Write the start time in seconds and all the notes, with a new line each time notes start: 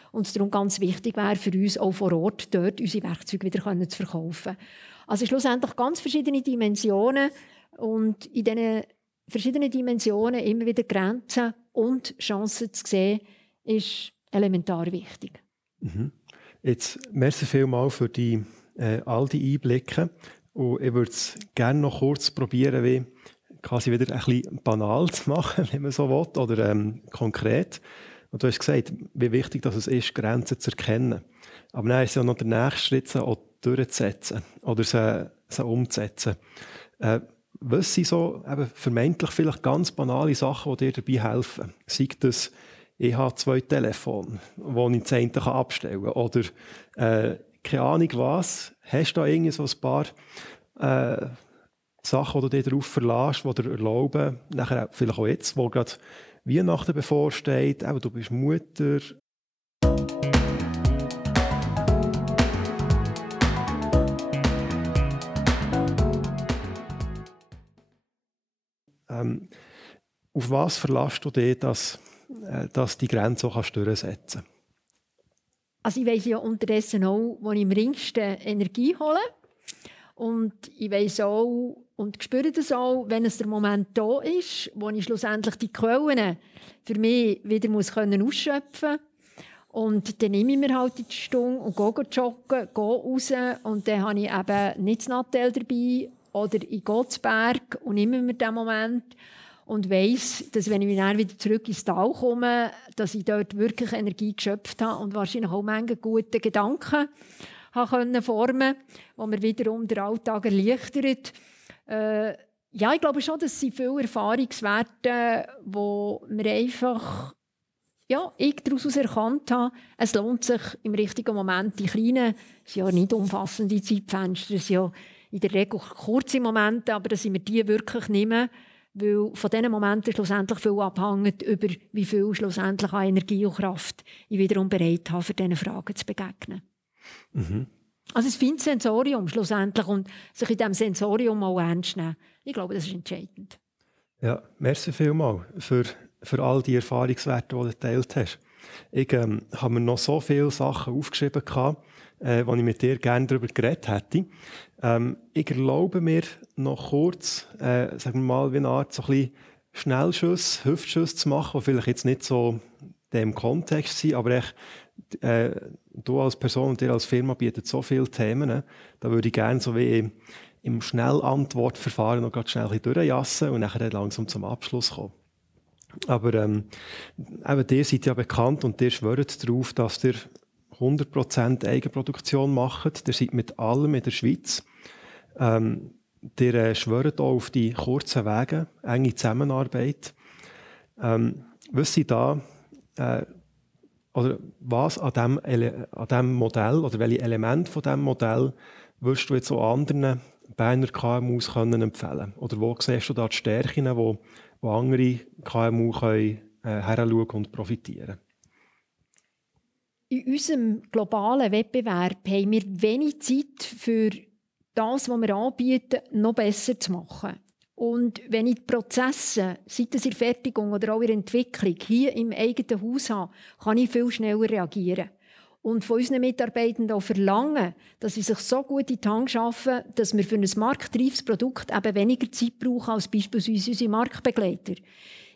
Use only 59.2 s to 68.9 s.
59.82 C#2 C#3 E3 B3 C#4 E4 B4 D#5, kick, closed hi-hat
59.98 closed hi-hat
60.09 closed hi-hat
60.22 C#3, closed hi-hat
60.34 C#2, kick, snare, clap, closed hi-hat
60.48 closed hi-hat
60.59 E2, closed hi-hat
60.74 closed hi-hat
60.85 C#3, kick, closed hi-hat
61.00 closed hi-hat
61.11 closed hi-hat
61.25 C#2, closed hi-hat
61.36 C#5 F#5, kick, snare, clap, closed hi-hat
61.51 C#2 F#5 B5, closed hi-hat
61.62 G#1, closed hi-hat
61.76 G1 D#5 G#5, closed hi-hat
61.87 F#1 E3 A3 F#4 G#4 E5, kick, closed hi-hat
62.03 closed hi-hat
62.14 F#1, closed hi-hat
62.28 closed hi-hat
62.39 muted slap bass stroke, kick, snare, clap, closed hi-hat
62.54 F#2, closed hi-hat
62.65 closed hi-hat
62.79 F#1, closed hi-hat
62.90 G#1, kick, closed hi-hat
63.05 closed hi-hat
63.16 closed hi-hat
63.31 closed hi-hat
63.42 G#1, kick, snare, clap, closed hi-hat
63.56 F#5 B5, closed hi-hat
63.67 D2 G#5 C#6, closed hi-hat
63.81 E5 A5, closed hi-hat
63.92 C#2 C#3 B3 C#4 E4 B4 D#5, kick, closed hi-hat
64.08 closed hi-hat
64.19 closed hi-hat
64.33 C#3, closed hi-hat
64.44 C#2, kick, snare, clap, closed hi-hat
64.59 closed hi-hat
64.70 E2, closed hi-hat
64.85 closed hi-hat
64.95 C#3, kick, closed hi-hat
65.11 closed hi-hat
65.22 closed hi-hat
65.35 C#2, closed hi-hat
65.47 kick, snare, clap, closed hi-hat
65.61 C#2, closed hi-hat
65.72 G#1 C#4 E4 B4 F#5, closed hi-hat
65.86 G1, closed hi-hat
65.98 F#1 A3 F#4 G#4 E5, kick, closed hi-hat
66.13 closed hi-hat
66.23 F#1, closed hi-hat
66.38 closed hi-hat
66.50 muted slap bass stroke, kick, snare, clap, closed hi-hat
66.63 F#2, closed hi-hat
66.76 closed hi-hat
66.89 F#1, closed hi-hat
67.00 G#1, kick, closed hi-hat
67.15 closed hi-hat
67.26 closed hi-hat
67.41 closed hi-hat
67.52 G#1, kick, snare, closed hi-hat
67.67 closed hi-hat
67.77 G1 A3 F#4 G#4 E5, snare, open hi-hat
67.92 snare, closed hi-hat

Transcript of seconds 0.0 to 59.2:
und es darum ganz wichtig wäre für uns auch vor Ort dort unsere Werkzeuge wieder können zu verkaufen. Also schlussendlich ganz verschiedene Dimensionen und in diesen verschiedenen Dimensionen immer wieder Grenzen und Chancen zu sehen, ist elementar wichtig. Mhm. Jetzt, merci vielmal für die, äh, all die Einblicke. Und ich würde es gerne noch kurz probieren, wie quasi wieder ein bisschen banal zu machen, wenn man so will, oder ähm, konkret. Und du hast gesagt, wie wichtig dass es ist, Grenzen zu erkennen. Aber dann ist ja noch der nächste Schritt, sie auch durchzusetzen oder sie, sie umzusetzen. Äh, was sind so eben vermeintlich vielleicht ganz banale Sachen, die dir dabei helfen? Sei das, ich habe zwei Telefone, die ich das eine abstellen kann. Oder, äh, keine Ahnung was. Hast du da irgendwie so ein paar äh, Sachen, die du dir darauf verlässt, die dir erlauben, nachher vielleicht auch jetzt, wo gerade Weihnachten bevorsteht, eben, du bist Mutter,